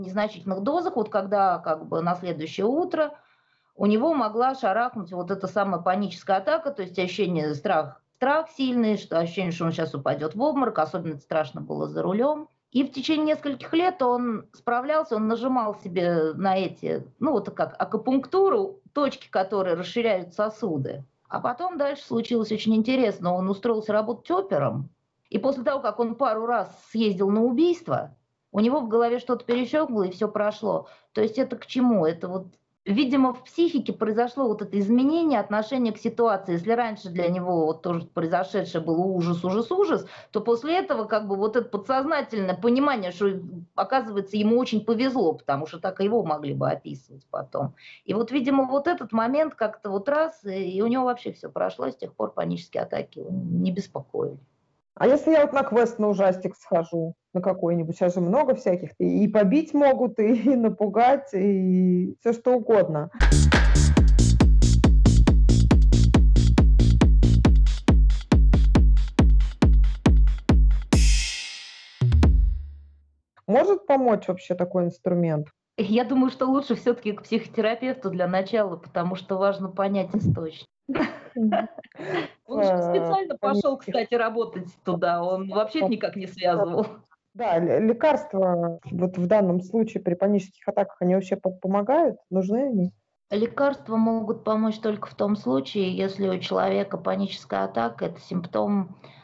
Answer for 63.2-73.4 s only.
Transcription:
63.21 clap, closed hi-hat
63.32 fm bass D2, open hi-hat
63.43 closed hi-hat
63.53 kick, clap, closed hi-hat
63.64 closed hi-hat
63.75 fm bass D2, open hi-hat
63.86 closed hi-hat
63.97 kick, closed hi-hat
64.08 closed hi-hat
64.19 fm bass A#1, open hi-hat
64.30 closed hi-hat
64.40 kick, closed hi-hat
64.62 fm bass A#1, open hi-hat
64.73 closed hi-hat
64.84 kick, closed hi-hat
65.06 fm bass A#1, kick, open hi-hat
65.17 closed hi-hat
65.27 kick, closed hi-hat
65.49 fm bass A#1, open hi-hat
65.60 closed hi-hat
65.71 kick, closed hi-hat
65.82 closed hi-hat
65.92 fm bass A#1, open hi-hat
66.04 closed hi-hat
66.14 kick, closed hi-hat
66.36 fm bass A#1, open hi-hat
66.47 closed hi-hat
66.58 kick, closed hi-hat
66.79 fm bass A#1, open hi-hat
66.90 closed hi-hat
67.01 kick, closed hi-hat
67.23 fm bass A#1, open hi-hat
67.34 closed hi-hat
67.45 kick, closed hi-hat
67.56 closed hi-hat
67.66 open hi-hat
67.77 closed hi-hat
67.88 kick, closed hi-hat
68.10 open hi-hat
68.21 closed hi-hat
68.32 kick, closed hi-hat
68.53 kick, open hi-hat
68.64 closed hi-hat
68.75 kick, closed hi-hat
68.97 open hi-hat
69.08 closed hi-hat
69.19 kick, closed hi-hat
69.30 closed hi-hat
69.40 open hi-hat
69.51 closed hi-hat
69.62 kick, closed hi-hat
69.73 closed hi-hat
69.84 open hi-hat
69.95 closed hi-hat
70.06 kick
70.17 closed hi-hat
70.27 open hi-hat
70.38 closed hi-hat
70.49 kick
70.71 open hi-hat
70.82 closed hi-hat
70.93 kick, crash
72.01 mid tom
72.12 floor tom
72.23 kick

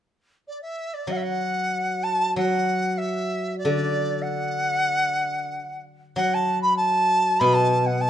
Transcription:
0.48 dizi D5
0.62 dizi E5
0.94 dizi D5
1.07 guzheng F#3
1.12 dizi F#5
1.17 dizi E5
1.23 dizi F#5
2.04 dizi A5
2.36 guzheng F#3, dizi F#5
2.98 dizi E5
3.58 dizi D5
3.65 guzheng D3
4.22 dizi F#5
6.16 guzheng F#3, dizi F#5
6.34 dizi A5
6.62 dizi B5
6.77 dizi A5
7.40 guzheng B2, dizi B5
7.54 dizi A5
7.86 dizi F#5
8.01 dizi A5

